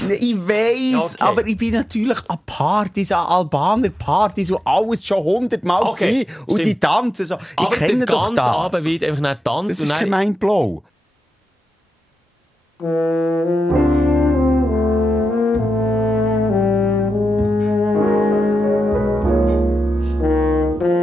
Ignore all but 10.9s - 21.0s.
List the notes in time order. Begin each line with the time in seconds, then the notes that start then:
12.83 E3
13.44 F3
13.69 D2 D3 C4 G4
13.73 D4 F4 C5
14.37 C4
14.67 A3
15.23 muted upright bass stroke
15.29 A#3
15.54 A1
15.59 A3
16.50 G3
17.11 G#3
17.38 G#1
17.95 D#3 G#3
18.00 C#4 F#4
18.06 A#4
18.32 D#5
18.64 C#5
18.91 B1 B4
19.22 C#2 F3
19.26 A#3 D#4 G#4 C#5
20.21 D#3
20.75 muted upright bass stroke
20.81 F3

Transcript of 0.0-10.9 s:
Nee, ich weiss, Okay. aber ich bin natürlich an Partys, an Albaner-Partys und alles schon hundertmal Okay, gewesen. Und die tanzen so. Ich aber kenne der doch das. Abend wird einfach nicht tanzt das ist dann, kein Mindblow.